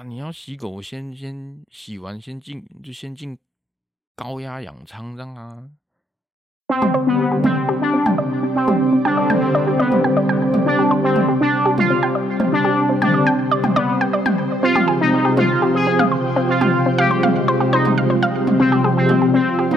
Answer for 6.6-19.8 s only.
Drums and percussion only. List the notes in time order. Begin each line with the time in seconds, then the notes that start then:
6.82 mid tom
7.44 mid tom
8.06 mid tom
8.68 mid tom
9.30 mid tom
9.92 mid tom
10.54 mid tom
11.16 mid tom
11.78 mid tom
12.40 mid tom
13.02 mid tom
13.64 mid tom
14.26 mid tom
14.75 mid tom
15.37 mid tom
15.99 mid tom
16.61 mid tom
17.23 mid tom
17.85 mid tom
18.47 mid tom
19.09 mid tom
19.71 mid tom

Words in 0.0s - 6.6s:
你要洗狗，先先洗完，先进就先进高压氧舱，让它